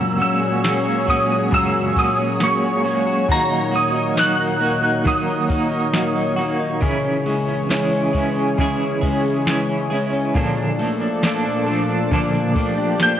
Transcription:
Already playing: F#2 A#2 C#3 F#3 G#3 A#3 C#4 F#4 G#4 A#4 C#5 E6
0.18 A#3 C#4 F#4 E6, ride
0.23 G#3
0.42 F#4
0.63 G#3 A#3 C#4, snare, ride, tambourine
0.67 F#4
0.86 F#4
1.07 A#3 C#4 F#4 D#6, kick, ride
1.11 G#3
1.30 F#4
1.51 F#2 C#3 F#3 G#3 A#3 C#4 F#4 A#4 C#5 E6, kick, ride
1.74 F#4
1.96 A#3 C#4 F#4 D#6, kick, ride
2.00 G#3
2.18 F#4
2.40 G#3 A#3 C#4 C#6, snare, ride, tambourine
2.44 F#4
2.63 F#4
2.84 A#3 C#4 F#4, ride
2.88 G#3
3.07 F#4
3.28 D#3 F#3 A#3 D#4 F#4 A#4 A#5, kick, ride
3.51 D#4
3.71 A#3 D#4 F#4, ride
3.75 A#3 D#6
3.95 D#4
4.16 F#3 A#3 D#4 F#6, snare, ride, tambourine
4.20 F#4
4.39 D#4
4.60 A#3 D#4 F#4, ride
4.64 A#3
4.83 D#4
5.04 D#3 F#3 A#3 D#4 F#4 C#5 D#6, kick, ride
5.27 D#4
5.48 A#3 D#4 F#4, kick, ride
5.53 A#3
5.71 D#4
5.93 F#3 A#3 D#4, snare, ride, tambourine
5.97 F#4
6.16 D#4
6.36 A#3 D#4 F#4, ride
6.41 A#3
6.60 D#4
6.81 C#3 E3 G#3 C#4 E4 G#4, kick, ride
7.05 C#4
7.24 G#3 E4 G#4, ride
7.29 C#4
7.49 C#4
7.69 E3 G#3 C#4 E4, snare, ride, tambourine
7.74 G#4
7.92 C#4
8.13 G#3 E4 G#4, kick, ride
8.17 C#4
8.37 C#4
8.58 C#3 E3 C#4 E4 G#4, kick, ride
8.81 C#4
9.01 G#3 E4 G#4, kick, ride
9.06 C#4
9.25 C#4
9.46 E3 G#3 C#4 E4, snare, ride, tambourine
9.50 G#4
9.69 C#4
9.90 G#3 E4 G#4, ride
9.95 C#4
10.13 C#4
10.34 A#2 D3 F3 A#3 D4 F4 A4 D5, kick, ride
10.57 D4
10.79 A3 A#3 D4 A4, ride
10.83 F3
11.01 D4
11.22 F3 A3 A#3 D4, snare, ride, tambourine
11.27 A4
11.45 D4
11.66 A3 A#3 D4 A4, ride
11.71 F3
11.89 D4
12.11 A#2 D3 F3 A#3 D4 F4 G4 A4, kick, ride
12.33 D4
12.55 A3 A#3 D4 A4, kick, ride
12.59 F3
12.78 D4
12.99 F3 A3 A#3 D4 G6, snare, ride, tambourine
13.03 A4

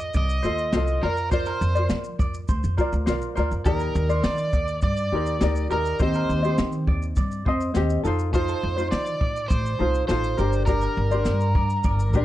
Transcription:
Already playing: F4 A4 D#5
0.00 shaker
0.14 C2 D5 D#5, kick, shaker
0.29 shaker
0.43 D#2 F4 A4 C5 D#5, shaker
0.58 shaker
0.72 C2 F4 A4 C5, snare, shaker
0.77 D#5
0.87 shaker
1.02 F2 F4 A#4 C5 D5, snare
1.17 shaker
1.31 F4 A#4 C5 D5, kick, shaker
1.46 A#4, shaker
1.61 F2, shaker
1.75 F4 A#4 C5 D5, shaker
1.89 F3, snare, shaker
2.04 shaker
2.19 F2 D5, kick, shaker
2.34 shaker
2.48 D2 C5, kick, shaker
2.64 F2, shaker
2.77 F4 A#4 C5 D5, kick, shaker
2.93 D2, shaker
3.06 C2 F4 A#4 C5 D5, snare, shaker
3.21 shaker
3.35 D2 F4 A#4 C5 D5, snare, shaker
3.51 F2, shaker
3.65 D#2 D#4 G4 A#4 D5, kick, shaker
3.80 A#4, shaker
3.95 D#2, shaker
4.09 D#4 A#4 C5 D5, shaker
4.24 D#3 D5, snare, shaker
4.38 shaker
4.53 D#2 D5, kick, shaker
4.68 shaker
4.82 G2 D5, kick, shaker
4.97 shaker
5.12 D#2 D#4 G4 A#4 C5 D5
5.26 shaker
5.40 D2 D#4 G4 A#4 D5, snare, shaker
5.55 shaker
5.70 D#2 D#4 G4 A#4 D5, shaker
5.85 shaker
5.99 D#2 C4 G4 C5 D#5, kick, shaker
6.14 A#4, shaker
6.29 D#2, shaker
6.42 C4 G4 C5 D#5, shaker
6.58 D#3, snare, shaker
6.72 shaker
6.87 D#2 D5, kick
7.02 shaker
7.16 G2 D5, kick, shaker
7.31 shaker
7.45 F2 C4 C5 D#5, kick
7.61 shaker
7.74 D#2 C4 G4 C5 D#5, snare, shaker
7.90 shaker
8.03 F2 D#4 F4 A4 C5, snare, shaker
8.19 shaker
8.33 D#4 F4 A4 C5, kick, shaker
8.48 A4, shaker
8.63 F2
8.77 D#4 F4 C5, shaker
8.91 F3 D5, snare, shaker
9.06 shaker
9.21 A2 D5, kick
9.36 shaker
9.48 A1 C5 D5, kick, shaker
9.66 shaker
9.79 C2 D#4 F4 A4 C5
9.95 shaker
10.08 A1 D#4 F4 A4 C5, snare, shaker
10.24 shaker
10.37 G1 D4 G4 A#4 D5, snare, shaker
10.53 shaker
10.66 D4 G4 A#4 D5, kick, shaker
10.81 A#4, shaker
10.97 G1
11.11 D4 G4 C5 D5, shaker
11.25 G2, snare, shaker
11.40 shaker
11.55 G2 D5, kick
11.70 shaker
11.84 G1 D5, kick, shaker
11.99 shaker
12.13 A#1 D4 G4 A#4 C5 D5, kick, shaker

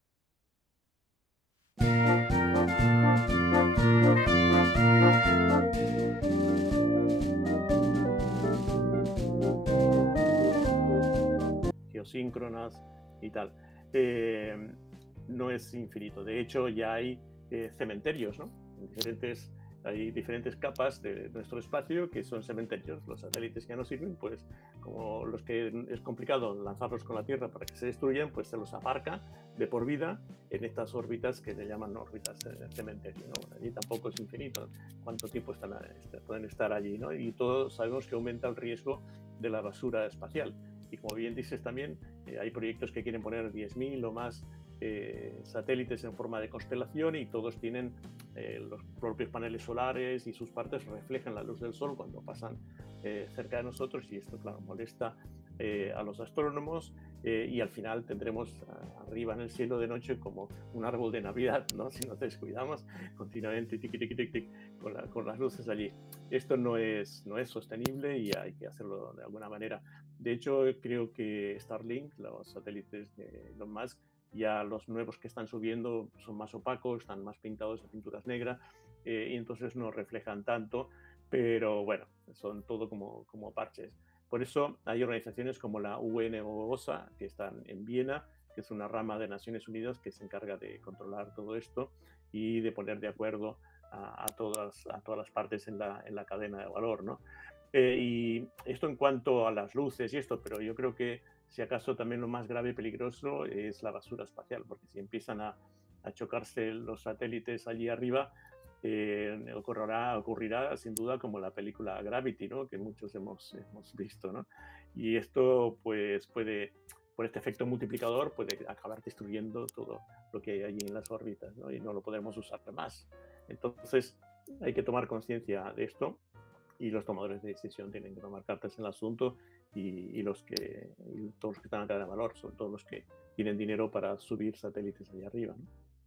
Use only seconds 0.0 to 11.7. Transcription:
1.79 A#2 F4 A#4 D5 F5, concert bass drum, snare, crash
2.04 F3 D4 F4, snare
2.30 F2 A#4 G5, concert bass drum, snare
2.52 F3 D4 F4, snare
2.67 A4 F5, snare
2.79 A#2, concert bass drum, snare
3.02 F3 D4 F4
3.16 snare
3.28 F2 F4 D5, concert bass drum, snare
3.52 F3 D4 F4, snare
3.77 A#2 D4 A#4, concert bass drum, snare
4.02 F3 D4 F4, snare
4.14 D#4 C5
4.26 F2 F4 D5, concert bass drum, snare
4.50 F3 D4 F4, snare
4.63 snare
4.75 A#2 A#4 F5, concert bass drum, snare
4.99 F3 D4 F4
5.12 snare
5.24 F2 A3 A4, concert bass drum, snare
5.48 F3 D4 F4, snare
5.61 A#3 A#4
5.73 A#1, concert bass drum, snare, crash
5.86 snare
5.97 A#3 D4 F4 F5, snare
6.22 F2 G3 D4 D5, concert bass drum, snare
6.47 A#3 D4 F4 F5
6.70 A#1 F3 D4 D5, concert bass drum, snare
6.95 A#3 D4 F4 F5
7.08 snare
7.20 F2 G3, concert bass drum, snare
7.44 A#3 D4 D#4 F4 D#5 F5, snare
7.69 B1 D4 D5, concert bass drum, snare
7.82 snare
7.94 G3 D4 G4 F5, snare
8.05 B3 B4
8.18 B1, concert bass drum, snare
8.43 G3 A3 D4 G4 A4 F5
8.68 B1 G3 G4, concert bass drum, snare
8.92 G3 D4 G4 F5
9.05 snare
9.17 B1 F3, concert bass drum, snare
9.41 G3 D4 G4 F5, snare
9.65 C2 D#3 C4 C5, concert bass drum, snare, crash
9.79 snare
9.89 G3 D#4 G4 D#5, snare
10.15 G1 D#4 D#5, concert bass drum, snare
10.39 G3 D#4 G4 D#5
10.52 D4 D5
10.64 D#2 C4 C5, concert bass drum, snare
10.89 G3 D#4 G4 C5
11.02 snare
11.14 D#2, concert bass drum, snare
11.38 G3 D#4 G4 C5, snare
11.62 F2 D3 F3 F4, concert bass drum, snare

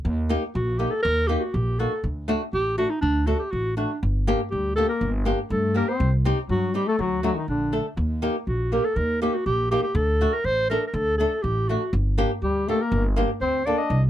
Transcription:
0.05 D#2
0.29 A#3 D#4 G4
0.55 A#1 F#4
0.79 A#3 D#4 G4
0.90 A4
1.03 D#2 A#4
1.27 A#3 D#4 G4
1.38 F#4 G4
1.53 A#1 G4
1.79 A#3 D#4 F#4 A4
2.04 D2
2.28 A3 D4 F#4
2.53 A1 G4
2.78 A3 D4 F#4 A4
2.90 D#4
3.01 D2 D4
3.27 A3 D4 F#4 A4
3.39 G4
3.51 A1 F#4
3.77 A3 D4 F#4
4.03 G1
4.27 A#3 D4 G4
4.51 D2 G3 G4
4.76 A3 A#3 D4 G4 A4
4.88 A#3 A#4
5.01 G1
5.25 A#3 D4 G4
5.50 G2 A3 A4
5.74 A#3 D4 G4 A#4
5.88 C4 C5
6.00 C2
6.25 C4 D#4 G4
6.49 G2 F#3 F#4
6.74 G3 C4 D#4 G4
6.87 A3 A4
6.99 D2 F#3 F#4
7.23 F#3 A3 D4 F#4
7.34 D#3 D#4
7.48 A#1 D3 D4
7.72 A3 D4 A4
7.97 D#2
8.22 A#3 D#4 G4
8.47 A#1 F#4
8.72 A#3 D#4 G4 A#4
8.84 A4
8.96 D#2 A#4
9.22 A#3 D#4 G4
9.34 F#4
9.46 A#1 G4
9.71 A#3 D#4 G4
9.83 G4
9.95 D2 A4
10.21 A3 D4 F#4
10.33 A#4
10.44 A1 C5
10.70 A3 D4 A4 A#4
10.87 A#4
10.94 D2 A4
11.18 A3 D4 A4
11.42 A1 G4
11.68 A3 D4 F#4
11.93 G1
12.18 A#3 D4 G4
12.42 D2 G3 G4
12.67 A3 A#3 D4 G4 A4
12.81 A#3 A#4
12.92 G1
13.16 A#3 D4 G4
13.41 D2 C4 C5
13.66 A#3 D4 A4 D5
13.78 D#5
13.90 C2

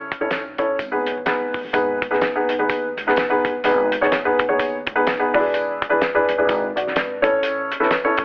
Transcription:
Already playing: A1 C#4 E4 A4 C#5
0.12 kick, closed hi-hat
0.21 A1 C#4 E4 A4 C#5
0.31 B1, snare, closed hi-hat, tambourine
0.58 A1 C#4 E4 A4 C#5, kick, closed hi-hat
0.79 G#1, kick, closed hi-hat, tambourine
0.91 B3 D#4 G#4 B4
1.06 B1, closed hi-hat
1.17 A1
1.26 B3 D#4 G#4 B4, snare, closed hi-hat, tambourine
1.41 G#1
1.54 F#1, kick, open hi-hat
1.65 G1
1.73 G#1 B3 D#4 G#4 B4, kick, closed hi-hat, tambourine
2.02 kick, closed hi-hat
2.11 B1 B3 D#4 G#4 B4, snare
2.21 snare, closed hi-hat, tambourine
2.35 B3 D#4 G#4 B4
2.49 B1, closed hi-hat
2.59 D#2 B3 D#4 G#4 B4
2.69 kick, closed hi-hat, tambourine
2.97 C#2, closed hi-hat
3.07 B3 D#4 G#4 B4, snare
3.16 B1, snare, closed hi-hat, tambourine
3.30 B3 D#4 G#4 B4
3.45 G1, kick, closed hi-hat
3.64 G#1 B3 D#4 G#4 B4, closed hi-hat, tambourine
3.92 closed hi-hat
4.01 B1 B3 D#4 G#4 C#5, snare
4.12 snare, closed hi-hat, tambourine
4.25 B3 D#4 G#4 B4
4.39 B1, kick, closed hi-hat
4.48 D#2 B3 D#4 G#4 C#5
4.59 kick, closed hi-hat, tambourine
4.87 C#2, kick, closed hi-hat
4.95 B3 D#4 G#4 B4
5.07 B1, snare, closed hi-hat, tambourine
5.19 B3 D#4 G#4 B4
5.34 E1 D4 E4 F#4 B4, kick, open hi-hat
5.39 G#4
5.54 closed hi-hat, tambourine
5.82 kick, closed hi-hat
5.89 E1 D4 E4 G#4 B4
6.02 snare, closed hi-hat, tambourine
6.15 D4 E4 G#4 B4
6.29 G#1, closed hi-hat
6.38 G#1 D4 E4 G#4 B4
6.49 kick, closed hi-hat, tambourine
6.76 B1 F#4 D5, closed hi-hat
6.87 snare
6.96 G#1 D4 B4, snare, closed hi-hat, tambourine
7.22 A1 C#4 E4 A4 C#5, kick, closed hi-hat
7.43 closed hi-hat, tambourine
7.71 closed hi-hat
7.80 C#2 C#4 E4 A4 B4, snare
7.91 snare, closed hi-hat, tambourine
8.04 C#4 E4 A4 C#5
8.17 E2, kick, closed hi-hat

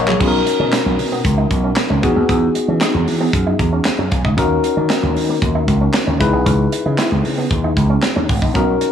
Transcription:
Already playing: A#1
0.07 F#3 G#4 C#5, clap
0.20 B1 B3 C#4 D#4 F#4 G#4, kick, crash
0.28 A#4
0.46 muted clean electric guitar stroke, closed hi-hat
0.60 B2 C#4
0.72 D#4, snare, clap, closed hi-hat
0.86 B1, muted clean electric guitar stroke
0.99 B2, open hi-hat
1.12 B3
1.25 C#2, kick, closed hi-hat
1.38 D#4
1.51 B1, muted clean electric guitar stroke, kick, closed hi-hat
1.64 C#4
1.76 snare, clap, closed hi-hat
1.90 C#2 C#4
2.02 E2 B3 D#4 F#4 G#4, muted clean electric guitar stroke, kick, closed hi-hat
2.16 D#2 B3
2.29 E2 B3, kick, closed hi-hat
2.55 muted clean electric guitar stroke, closed hi-hat
2.68 E3 C#4
2.81 D#4, snare, clap, closed hi-hat
2.94 E2, muted clean electric guitar stroke
3.07 E3, open hi-hat
3.20 B3
3.33 F#2, kick, closed hi-hat
3.47 D#4
3.59 E2, muted clean electric guitar stroke, kick, closed hi-hat
3.73 C#4
3.85 snare, clap, closed hi-hat
3.99 F#2 C#4
4.12 B1, muted clean electric guitar stroke, kick, closed hi-hat
4.25 C#2 D#4, kick
4.37 D#2 C#4 D#4 F#4 A#4, kick, closed hi-hat
4.64 muted clean electric guitar stroke, closed hi-hat
4.77 D#3 C#4
4.90 D#4, snare, clap, closed hi-hat
5.03 D#2, muted clean electric guitar stroke
5.16 D#3, open hi-hat
5.29 A#3
5.42 D#2, kick, closed hi-hat
5.55 D#4
5.68 C#2, muted clean electric guitar stroke, kick, closed hi-hat
5.81 C#4
5.94 snare, clap, closed hi-hat
6.07 D#2 C#4
6.20 C#2 D#4 E4 G#4 B4, muted clean electric guitar stroke, kick, closed hi-hat
6.33 B1 B3
6.46 C#2 C#4, kick, closed hi-hat
6.72 muted clean electric guitar stroke, closed hi-hat
6.85 C#3 D#4
6.98 E4, snare, clap, closed hi-hat
7.12 C#2, muted clean electric guitar stroke
7.25 C#3, open hi-hat
7.38 B3
7.51 D#2, kick, closed hi-hat
7.64 D#4
7.77 C#2, muted clean electric guitar stroke, kick, closed hi-hat
7.90 C#4
8.02 snare, clap, closed hi-hat
8.16 D#2 C#4
8.29 G#1, muted clean electric guitar stroke, kick, open hi-hat
8.42 A#1 D#4, kick
8.54 B1 B3 C#4 D#4 F#4 A#4, kick, closed hi-hat
8.81 muted clean electric guitar stroke, closed hi-hat

